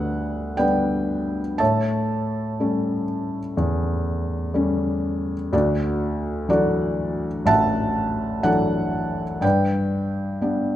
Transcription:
felt piano
Already playing: D2 G2 G3 B3 D4 G4 B4 D5 F#5
0.57 G3 B3 D4 B4 D5 G5
1.58 A2 C#5 E5 A5
2.60 G3 A3 C#4
3.57 E2
4.54 G3 A3 C#4
5.53 D2 F#4 A4 D5
6.49 E3 F#3 D4 F#4 A4 D5
7.46 A1 E5 F#5 A5
8.43 E3 F#3 D4 A4 F#5
9.41 G2 B4 D5 G5
10.41 G3 B3 D4

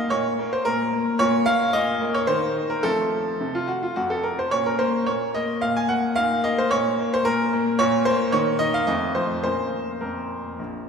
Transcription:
grand piano
Already playing: A#2 A#3 D#4 D#5 F5
0.10 A#2 C#5
0.39 A#3
0.53 C5
0.65 A#2 A#4
0.93 A#3
1.19 A#2 A#3 F4 C#5
1.46 A#3 F5
1.73 A#2 D#5
2.01 A#3
2.14 C#5
2.27 D#3 A#3 D#4 C5
2.56 D#4
2.70 A#4
2.83 F3 A3 C4 A4
3.40 C3
3.55 F4
3.68 F#4
3.83 F4
3.96 F2 F#4
4.10 A4
4.23 A#4
4.39 C5
4.51 A#2 A#3 C#4 C#5
4.66 A#4
4.79 A#3 C5
5.06 A#2 C#5
5.35 A#3 D#5
5.61 A#2 F5
5.76 G#5
5.89 A#3 F#5
6.16 A#2 A#3 D#4 F5
6.44 A#3 D#5
6.58 C5
6.71 A#2 C#5
6.99 A#3
7.14 C5
7.25 A#2 A#4
7.53 A#3
7.79 A#2 A#3 F4 C#5
8.05 A#3 C5
8.32 D#3 A#3 D#4 C#5
8.59 D#4 D#5
8.74 F5
8.87 F2 A3 C4 D#5
9.15 F3 C5
9.44 A#2 A#3 C#4 C5
10.01 F2 A#4
10.59 A#1

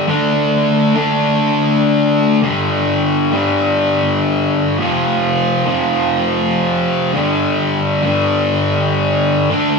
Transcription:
distorted electric guitar
0.07 D3 A3 D4
0.95 D3 A3 D4
2.42 G2 D3 G3
3.31 G2 D3 G3
4.78 F2 C3 F3
5.66 F2 C3 F3
7.13 G2 D3 G3
8.02 G2 D3 G3
9.50 D3 A3 D4

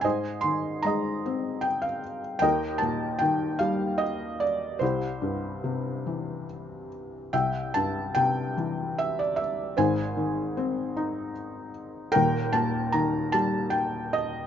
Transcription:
felt piano
0.01 G#2 C5 D#5 G#5
0.41 D#3 C6
0.83 G#3 D#5 A#5
1.26 C4
1.61 G5
1.82 F5
2.39 D#2 A#4 D#5 G5
2.78 A5
2.82 A#2
3.19 D#3 G5
3.59 G3 F5
3.98 D#5
4.40 D5
4.79 C2 E4 G4 C5
5.22 G2
5.64 C3
6.06 E3
7.33 C2 E5 G5
7.74 G2 A5
8.15 C3 G5
8.57 E3
8.98 E5
9.19 D5
9.36 E5
9.77 G#1 G#2 C5 G#5
10.17 D#3
10.57 C4
10.97 D#4
12.12 D#1 D#2 A#4 G5
12.53 A#2 A5
12.92 D#3 A#5
13.32 G3 A5
13.70 G5
14.13 D#5

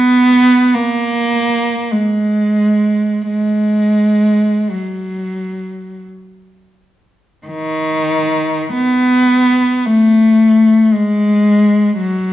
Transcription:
cello
Already playing: B3
0.74 A#3
1.92 G#3
3.27 G#3
4.70 F#3
7.47 D#3
8.73 B3
9.86 A3
10.93 G#3
11.98 F#3

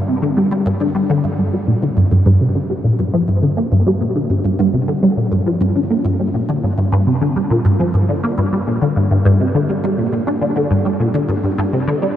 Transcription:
synth arpeggio sound
0.08 C3
0.22 D3
0.37 G3
0.51 G3
0.66 G2
0.80 D3
0.95 G3
1.10 D3
1.24 G2
1.39 G2
1.53 G3
1.68 A#2
1.83 D3
1.97 G2
2.12 G2
2.26 G2
2.41 C3
2.55 D3
2.70 G3
2.84 A#2
2.99 G2
3.14 F3
3.28 G2
3.43 D3
3.57 A#3
3.72 G2
3.86 G3
4.01 A#2
4.15 D3
4.30 G2
4.45 G2
4.59 G2
4.74 C3
4.88 D3
5.03 G3
5.17 A#2
5.32 G2
5.46 F3
5.61 G2
5.76 D3
5.90 A#3
6.05 G2
6.20 G3
6.34 A#2
6.49 D3
6.64 G2
6.78 G2
6.92 G2
7.07 C3
7.21 D3
7.36 G3
7.51 A#2
7.65 G2
7.80 F3
7.94 G2
8.09 D3
8.23 A#3
8.38 G2
8.53 G3
8.67 A#2
8.82 D3
8.96 G2
9.11 G2
9.25 G2
9.40 C3
9.55 D3
9.69 G3
9.84 G3
9.98 A#2
10.13 A#2
10.27 D4
10.42 D3
10.56 D3
10.71 G2
10.85 G3
11.00 A#2
11.14 D3
11.29 G2
11.44 G2
11.58 G2
11.73 C3
11.87 D3
12.02 G3

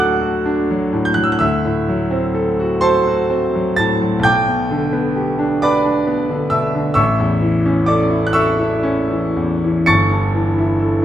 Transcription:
grand piano
Already playing: D2 A2 F#3 D4 F#4 A4 F#5 A5 D6 F#6
0.21 F#4
0.46 D4
0.70 F#3
0.93 A2
1.05 G6
1.14 F#3 F#6
1.24 E6
1.32 F#6
1.39 D2 E5 E6
1.65 A2
1.88 F#3
2.11 C4
2.34 A4
2.60 F#4
2.81 A4 C5 A5 C6
3.07 F#4
3.30 C4
3.55 F#3
3.76 A2 A5 A6
4.01 F#3
4.19 B1
4.23 G5 D6 G6
4.48 B2
4.71 D3
4.93 B3
5.16 G4
5.39 D4
5.62 B4 D5 B5 D6
5.85 D4
6.07 B3
6.30 D3
6.50 B2 E5 E6
6.74 D3
6.94 A1 E5 C#6 E6
7.20 E2
7.42 E3
7.66 C#4
7.86 A4 D5 D6
8.10 E4
8.27 F#6
8.33 A4 E5 C#6 E6
8.58 E4
8.83 C#4
9.11 E3
9.36 E2
9.64 E3
9.86 G1 C#6 A6 C#7
10.11 G2
10.35 E3
10.58 E4
10.79 A4

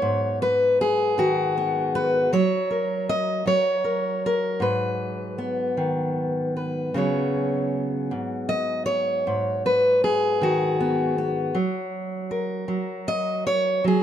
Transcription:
steel-string acoustic guitar
Already playing: F#3 B3 C#5
0.02 G#2
0.42 B4
0.81 G#4
1.18 D#3 F#4
1.57 B3
1.95 B4
2.33 F#3 C#5
2.71 A#4
3.09 D#5
3.46 F#3 C#5
3.84 A#4
4.26 A#4
4.60 G#2 B4
5.38 B3
5.77 D#3
6.57 B4
6.94 C#3 F#3 B3 G#4 C#5
8.11 G#2
8.49 D#5
8.86 C#5
9.27 G#2
9.66 B4
10.04 G#4
10.41 D#3 F#4
10.80 B3
11.18 B3
11.55 F#3
12.31 A#4
12.68 F#3
13.08 D#5
13.47 C#5
13.84 F#3 G#4

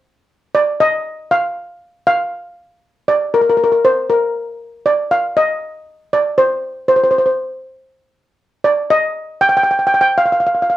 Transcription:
steel pan
0.55 D5
0.80 D#5
1.31 F5
2.07 F5
3.08 D5
3.34 A#4
3.42 A#4
3.50 A#4
3.57 A#4
3.64 A#4
3.72 A#4
3.85 C5
4.10 A#4
4.86 D5
5.11 F5
5.37 D#5
6.13 D5
6.38 C5
6.88 C5
6.96 C5
7.04 C5
7.11 C5
7.18 C5
7.26 C5
8.64 D5
8.90 D#5
9.41 G5
9.49 G5
9.57 G5
9.63 G5
9.71 G5
9.79 G5
9.87 G5
9.94 G5
10.01 G5
10.18 F5
10.26 F5
10.32 F5
10.40 F5
10.47 F5
10.55 F5
10.63 F5
10.70 F5

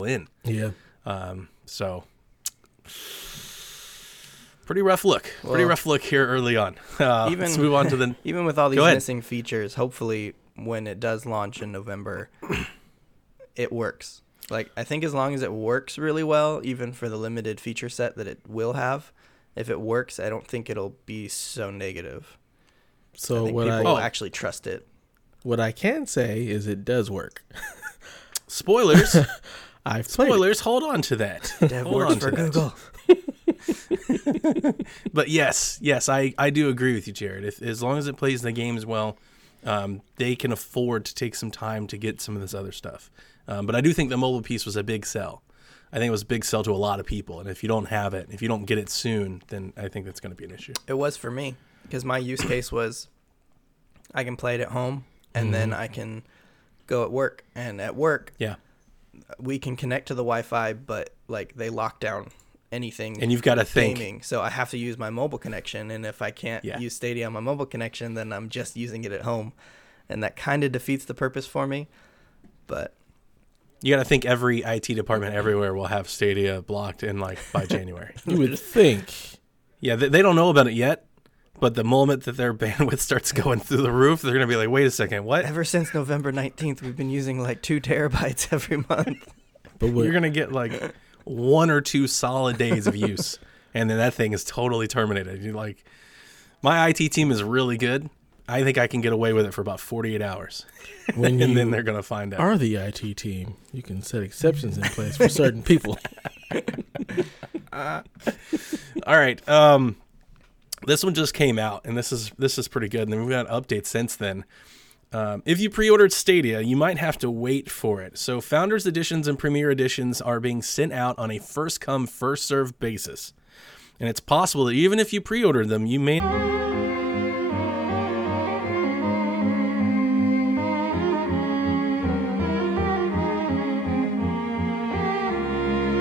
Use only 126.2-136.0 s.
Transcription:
cello
Already playing: G3 G4
126.31 G#2 C4 G#4 C5
126.71 G#2 F4 C5
127.13 G#2 C5
127.50 G2 A#3 D#4 C#5
127.88 G2 G4 C#5
128.07 F4
128.26 G2 D#4 C#5
128.47 G4
128.63 G#2 G#3 F4 C5
128.84 C#4
129.01 G#2 D#4 C5
129.40 G#2 C#4 C5
129.79 G#2 C4 C5
130.18 G#2 C5
130.55 G#2 D#4 C5
130.92 F2 G#3 F4 G#4
131.12 D#4
131.29 F2 C#4 G#4
131.65 F2 G#4
132.02 E2 G3 C4 A#4
132.38 E2 E4 A#4
132.59 F4
132.76 E2 G4 A#4
132.96 F4
133.11 F2 G#3 D#4 G#4
133.48 F2 C#4 G#4
133.84 F2 C4 G#4
134.04 G#3
134.21 F2 A#3 G#4
134.58 F2 G#4
134.91 F2 G4 G#4
135.29 C#2 G#3 F4 A#4

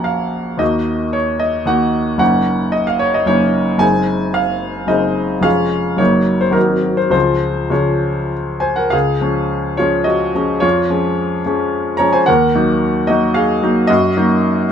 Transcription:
grand piano
Already playing: A#1 A#3 C#4 F#4 F#5 A#5
0.04 F5
0.58 D#2 A#3 D#4 F#4 D#5
1.13 C#5
1.40 D#5
1.66 D#2 A#3 D#4 F#4 F#5
2.18 F#1 A#3 C#4 D#4 F#5
2.72 D#5
2.87 F5
2.99 C#5
3.14 D#5
3.26 F#1 A#3 C#4 D#4 C#5
3.78 F#1 G#3 C4 D#4 G#5
4.34 F5
4.87 F#1 G#3 C4 D#4 D#5
5.41 F1 G#3 C#4 F4 F5
5.97 F#1 F#3 A#3 D#4 C#5
6.41 C5
6.51 G#1 F#3 C4 D#4 A#4
6.97 C5
7.10 C#2 F3 G#3 F4 C5
7.70 C#2 F3 G#3 F4 C#5
8.60 C5 G#5
8.76 A#4 F#5
8.90 C#2 G#4 F5
9.21 F3 G#3 C#4
9.77 F3 G#3 C#4 F4 C#5
10.04 F#4 D#5
10.35 F3 G#3 C#4
10.60 F2 F4 C#5
10.90 F3 G#3 C#4
11.46 F3 G#3 C#4
11.97 F3 G#3 C#4 C#5 A#5
12.13 C5 G#5
12.26 D#2 A#4 F#5
12.55 F#3 A#3 D#4
13.07 F#3 A#3 D#4 F#4 D#5
13.34 G#4 F5
13.63 F#3 A#3 D#4
13.87 F#2 F#4 D#5
14.17 F#3 A#3 D#4

